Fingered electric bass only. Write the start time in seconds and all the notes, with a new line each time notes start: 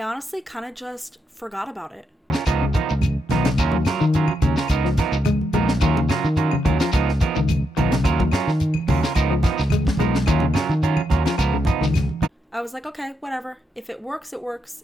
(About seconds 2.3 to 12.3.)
2.46 C#2
2.91 C#2
3.32 B1
3.58 D#2
4.01 D#3
4.42 D#2
4.70 C#2
5.12 C#2
5.53 A#1
5.81 D#2
6.24 D#3
6.65 D#2
6.94 C#2
7.37 C#2
7.78 B1
8.05 D#2
8.47 D#3
8.89 D#2
9.16 C#2
9.59 C#2
9.99 B1
10.28 D#2
10.69 D#3
11.11 D#2
11.39 C#2
11.81 C#2
12.22 B1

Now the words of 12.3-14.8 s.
I was like, okay, whatever. If it works, it works.